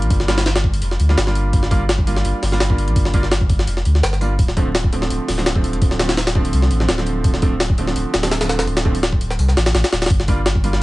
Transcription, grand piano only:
Already playing: G3 A#3 D4 F4
0.28 G3 A#3 D4 F4
1.09 G3 A#3 D4 F4
1.27 G3 A#3 D4 F4
1.71 G3 A#3 D4 F4
2.07 G3 A#3 D4 F4
2.52 G3 A#3 D4 F4
2.70 G3 A#3 D4 F4
3.14 G3 A#3 D4 F4
4.21 G3 A#3 D4 F4
4.57 D3 F3 A3 C4
4.92 D3 F3 A3 C4
5.38 D3 F3 A3 C4
5.56 D3 F3 A3 C4
6.00 D3 F3 A3 C4
6.35 D3 F3 A3 C4
6.80 D3 F3 A3 C4
6.98 D3 F3 A3 C4
7.42 D3 F3 A3 C4
7.78 D3 F3 A3 C4
8.23 D3 F3 A3 C4
8.41 D3 F3 A3 C4
8.85 D3 F3 A3 C4
10.28 G3 A#3 D4 F4
10.64 G3 A#3 D4 F4

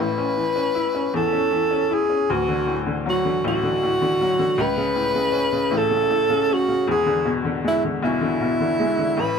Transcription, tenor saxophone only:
0.00 B4
1.16 A4
1.94 G#4
2.32 F#4
3.10 F#4
3.48 F#4
4.62 B4
5.77 A4
6.53 F#4
6.91 G#4
7.68 E4
8.05 E4
9.20 B4

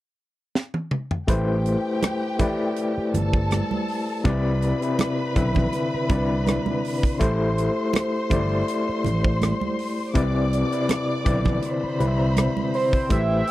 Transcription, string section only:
1.29 G4 G5
3.16 A4 A5
4.25 B4 B5
7.21 C5 C6
10.16 D5 D6
11.64 C5 B5
13.09 E4 C5 G5

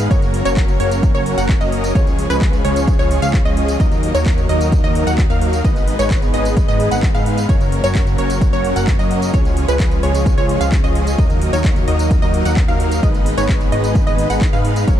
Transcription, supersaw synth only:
0.11 F#3 A#3 C#4 A#4 C#5
0.45 F#3 A#3 C#4 A#4 C#5
0.80 F#3 A#3 C#4 A#4 C#5
1.14 F#3 A#3 C#4 A#4 C#5
1.38 F#3 A#3 C#4 A#4 F#5
1.61 F#3 A#3 C#4 A#4 D#5
1.95 F3 G#3 C#4 G#4 C#5
2.30 F3 G#3 C#4 G#4 B4
2.64 F3 G#3 C#4 G#4 C#5
2.99 F3 G#3 C#4 G#4 C#5
3.22 F3 G#3 C#4 G#4 F5
3.45 F3 G#3 C#4 G#4 D#5
3.80 F#3 A#3 D#4 A#4 D#5
4.15 F#3 A#3 D#4 A#4 C#5
4.49 F#3 A#3 D#4 A#4 D#5
4.84 F#3 A#3 D#4 A#4 D#5
5.07 F#3 A#3 D#4 A#4 F#5
5.30 F#3 A#3 D#4 A#4 F5
5.65 G#3 B3 D#4 B4 D#5
5.99 G#3 B3 D#4 B4 C#5
6.34 G#3 B3 D#4 B4 D#5
6.68 G#3 B3 D#4 B4 D#5
6.91 G#3 B3 D#4 B4 F#5
7.15 G#3 B3 D#4 B4 F5
7.49 F#3 A#3 C#4 A#4 C#5
7.84 F#3 A#3 C#4 A#4 C#5
8.18 F#3 A#3 C#4 A#4 C#5
8.53 F#3 A#3 C#4 A#4 C#5
8.76 F#3 A#3 C#4 A#4 F#5
8.99 F#3 A#3 C#4 A#4 D#5
9.34 F3 G#3 C#4 G#4 C#5
9.68 F3 G#3 C#4 G#4 B4
10.03 F3 G#3 C#4 G#4 C#5
10.38 F3 G#3 C#4 G#4 C#5
10.61 F3 G#3 C#4 G#4 F5
10.84 F3 G#3 C#4 G#4 D#5
11.18 F#3 A#3 D#4 A#4 D#5
11.53 F#3 A#3 D#4 A#4 C#5
11.88 F#3 A#3 D#4 A#4 D#5
12.22 F#3 A#3 D#4 A#4 D#5
12.45 F#3 A#3 D#4 A#4 F#5
12.68 F#3 A#3 D#4 A#4 F5
13.03 G#3 B3 D#4 B4 D#5
13.38 G#3 B3 D#4 B4 C#5
13.72 G#3 B3 D#4 B4 D#5
14.07 G#3 B3 D#4 B4 D#5
14.30 G#3 B3 D#4 B4 F#5
14.53 G#3 B3 D#4 B4 F5
14.88 F#3 A#3 C#4 A#4 C#5

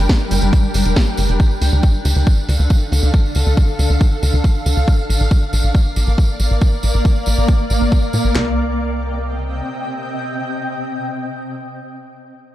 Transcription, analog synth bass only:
0.31 G1
0.42 G1
0.75 G1
0.85 F1
1.18 G1
1.29 F1
1.62 D2
1.73 D2
2.05 D2
2.16 D2
2.49 D2
2.59 D2
2.92 D2
3.03 D2
3.35 D2
3.46 D2
3.79 D2
3.90 D2
4.23 D2
4.33 D2
4.66 D2
4.77 D2
5.09 A#1
5.20 A#1
5.53 A#1
5.64 A#1
5.96 A#1
6.07 A#1
6.40 A#1
6.51 A#1
6.83 A#1
6.94 A#1
7.27 A#1
7.38 A#1
7.70 A#1
7.81 A#1
8.14 A#2
8.24 A#1
8.35 C2

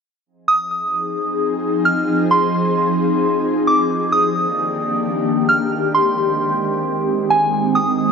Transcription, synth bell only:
0.48 D#6
1.85 F6
2.31 C6
3.67 D6
4.12 D#6
5.49 F6
5.94 C6
7.31 G#5
7.75 D#6

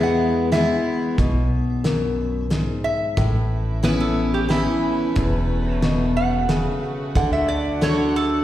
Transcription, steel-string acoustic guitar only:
Already playing: E2 E3 G#3 B3 E4
0.52 E3 G#3 B3 E4
1.18 B2
1.84 F#2
2.50 G#2
3.17 A2
3.83 E3 B3 C#4 E4
4.49 E3 B3 C#4 E4
5.16 E2
5.82 B2
6.49 C#3
7.15 D3
7.81 D3 A3 D4 F#4

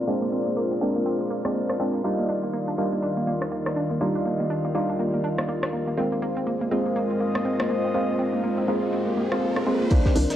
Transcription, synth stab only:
0.07 G#3 A#3 C4 D4
0.81 G#3 A#3 C4 D4
1.45 G#3 A#3 C4 D4
1.80 G#3 A#3 C4 D4
2.04 G3 D4 D#4 F4
2.78 G3 D4 D#4 F4
4.01 G3 D4 D#4 F4
4.75 G3 D4 D#4 F4
5.98 G#3 A#3 C4 F4
6.71 G#3 A#3 C4 F4
7.94 G#3 A#3 C4 F4
8.68 G#3 A#3 C4 F4
9.32 G#3 A#3 C4 F4
9.66 G#3 A#3 C4 F4
9.91 D#3 A#3 C4 D4

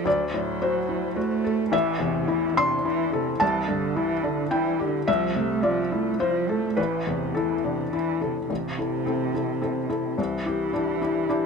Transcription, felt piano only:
0.05 D2 D5
0.34 A2
0.62 F#4 C5
0.89 E4
1.16 F#4
1.44 A4
1.72 A1 E5
2.00 E2
2.28 E4
2.57 D4 C6
2.85 E4
3.13 A4
3.40 C2 A5
3.68 G2
3.97 E4
4.23 D4
4.51 E4 G5
4.79 G4
5.08 C2 E5
5.36 C3
5.63 F4 D5
5.92 E4
6.20 F4 C5
6.49 A4
6.77 A1 B4
7.07 E2
7.35 E4 A4
7.64 D4
7.93 E4
8.22 A4
8.50 A1
8.78 E4 A4
9.06 C4 E4 A4
9.34 E4 A4
9.61 C4 E4 A4
9.89 E4 A4
10.18 C2
10.46 E4 G4
10.73 D4 E4 G4
11.01 E4 G4
11.29 D4 E4 G4

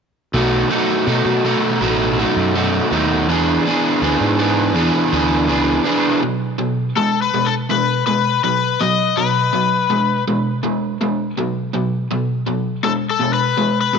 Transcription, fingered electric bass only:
0.34 B1
1.07 B2
1.25 B2
1.81 A1
2.36 F#2
2.91 D#2
3.28 E2
4.02 D2
4.21 G#2
4.75 E2
5.13 D2
5.49 C#2

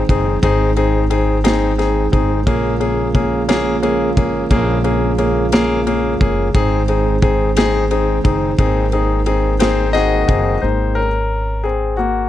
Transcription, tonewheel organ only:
Already playing: D#3 G#3 C4
2.46 C#3 F3 A#3 F4
6.54 D#3 C4
8.59 A#3

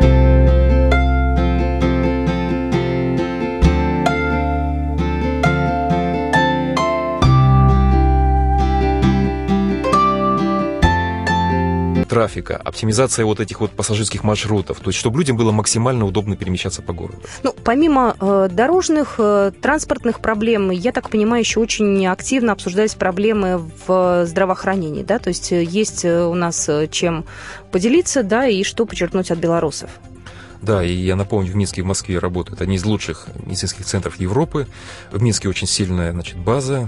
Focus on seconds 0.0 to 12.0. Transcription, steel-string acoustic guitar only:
0.01 C3 F3 C4 F4 A4
0.47 F3 C4 F4 A4
0.69 C4 F4 A4
1.36 F3 C4 F4 A4
1.59 C4 F4 A4
1.80 C3 F3 C4 F4 A4
2.03 C4 F4 A4
2.26 F3 C4 F4 A4
2.49 C4 F4 A4
2.72 C3 F3 C4 F4 A4
3.17 F3 C4 F4 A4
3.40 C4 F4 A4
3.63 D3 F3 C4 D4 A4
4.07 F3 C4 D4 A4
4.30 C4 D4 A4
4.98 F3 C4 D4 A4
5.21 C4 D4 A4
5.45 D3 F3 C4 D4 A4
5.66 C4 D4 A4
5.90 F3 C4 D4 A4
6.13 C4 D4 A4
6.35 D3 F3 C4 D4 A4
6.78 F3 C4 D4 A4
7.24 C3 G3 D4 E4 G4
7.68 G3 D4 E4 G4
7.91 D4 E4 G4
8.58 G3 D4 E4 G4
8.81 D4 E4 G4
9.02 C3 G3 D4 E4 G4
9.24 D4 E4 G4
9.48 G3 D4 E4 G4
9.69 D4 E4 G4
9.92 C3 G3 D4 E4 G4
10.37 G3 D4 E4 G4
10.59 D4 E4 G4
10.82 F3 A3 C4 F4 G4
11.27 A3 C4 F4 G4
11.49 C4 F4 G4
11.95 F3 A3 C4 F4 G4

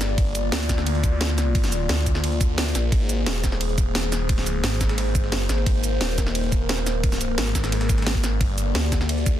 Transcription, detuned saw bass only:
0.01 G1
0.18 G1
0.52 D2
1.89 D2
2.75 A#1
2.92 G#1
3.26 D#1
4.22 D1
4.49 C#1
4.64 G#1
5.24 G1
5.49 G#1
5.66 G#1
6.01 D#1
6.99 C#1
7.21 B0
7.38 G#1
7.55 G#1
8.41 G1
8.75 D2

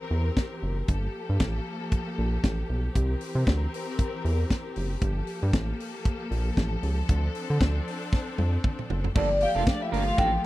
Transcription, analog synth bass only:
0.11 E2
0.63 F#1
0.89 G1
1.29 G2
1.40 A1
2.18 A#1
2.44 A1
2.70 B1
2.96 C2
3.35 C3
3.47 D2
4.25 E2
4.77 F#1
5.02 G1
5.43 G2
5.53 A1
6.31 A#1
6.57 A1
6.83 C#2
7.09 D2
7.50 D3
7.61 D2
8.38 F2
8.90 F#1
9.15 G1
9.55 F1
9.93 G1
10.18 A1

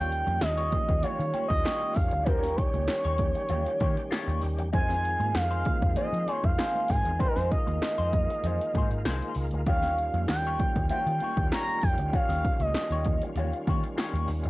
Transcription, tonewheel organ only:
Already playing: D#3 G3 C#4 F4
2.26 G4
4.74 D#3 G#3 C4 F4
7.21 A#3
9.69 G3 C#4

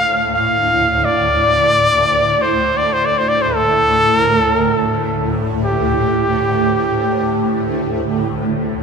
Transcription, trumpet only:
Already playing: F5
0.34 F5
1.05 D5
2.42 C5
2.77 D5
2.93 C5
3.06 D5
3.18 C5
3.29 D5
3.42 C5
3.55 A4
4.20 A#4
4.37 A4
4.56 A#4
4.74 A4
5.63 G4

